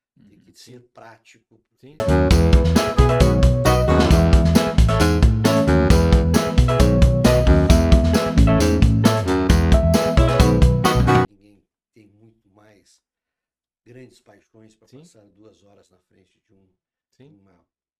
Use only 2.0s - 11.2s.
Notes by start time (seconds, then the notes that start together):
Already playing: C#5
2.08 D#2 F#2, closed hi-hat
2.30 E2 E3 G#3 B3 B4, kick, closed hi-hat, tambourine
2.52 kick, closed hi-hat
2.64 E2, snare
2.76 G#4 B4 E5, snare, closed hi-hat, tambourine
2.87 muted fingered electric bass stroke
2.97 B2 E3 B3 G#4, kick, closed hi-hat
3.09 G#4 B4 E5, closed hi-hat
3.20 B1 G#2 D#3 F#3 B3 F#4 C#5, kick, closed hi-hat, tambourine
3.43 B2, kick, closed hi-hat
3.65 B1 D#3 B3 F#4 B4 D#5, tambourine
3.87 D#2 F#2 B2 G#3 F#4
3.99 snare
4.10 E2 E3 G#3 B3 E5, kick, closed hi-hat, tambourine
4.33 kick, closed hi-hat
4.44 E2, snare
4.55 G#4 B4 E5, snare, closed hi-hat, tambourine
4.66 muted fingered electric bass stroke
4.78 A1, kick, closed hi-hat
4.88 A4 C#5 E5, snare, closed hi-hat
4.99 E2 G#2, closed hi-hat, tambourine
5.22 A2, kick, closed hi-hat
5.44 E3 A3 C#4 A4 C#5 E5, snare, closed hi-hat, tambourine
5.56 closed hi-hat
5.67 D#2 F#2, closed hi-hat
5.89 E2 E3 G#3 B3 B4, kick, closed hi-hat, tambourine
6.12 kick, closed hi-hat
6.24 E2
6.34 G#4 B4 E5, snare, closed hi-hat, tambourine
6.46 muted fingered electric bass stroke
6.57 B2, kick, closed hi-hat
6.68 G#4 B4 E5, closed hi-hat
6.79 B1 G#2 D#3 F#3 B3 C#5, kick, closed hi-hat, tambourine
7.02 B2, kick, closed hi-hat
7.24 B1 F#4 B4 D#5, snare, closed hi-hat, tambourine
7.47 D#2 F#2, kick, open hi-hat
7.69 E2 E3 G#3 B3 E5, kick, closed hi-hat, tambourine
7.92 kick, closed hi-hat
8.03 E2, snare
8.13 G#4 B4 E5, snare, closed hi-hat, tambourine
8.26 muted fingered electric bass stroke
8.36 A1 E3 A3 C#4, kick, closed hi-hat
8.47 A4 C#5 E5
8.59 E2 G#2, closed hi-hat, tambourine
8.82 A2, kick, closed hi-hat
9.04 A4 C#5 E5, snare, closed hi-hat, tambourine
9.17 closed hi-hat
9.27 D#2 F#2, closed hi-hat
9.49 E2 E3 G#3 B3, kick, closed hi-hat, tambourine
9.72 E5, kick, closed hi-hat
9.83 E2
9.94 G#4 B4 E5, snare, closed hi-hat, tambourine
10.05 muted fingered electric bass stroke
10.17 B2 G#3 E4 C#5, kick, closed hi-hat
10.28 G#4 B4 E5, snare, closed hi-hat
10.34 C#5
10.38 B1 G#2 D#3 F#3 B3 F#4 B4, kick, closed hi-hat, tambourine
10.62 B2, kick, closed hi-hat
10.84 D#3 B3 F#4 B4 D#5, muted fingered electric bass stroke, snare, tambourine
10.95 B1
11.00 mid tom
11.06 F#2 B2 D#3 B3 F#4
11.15 floor tom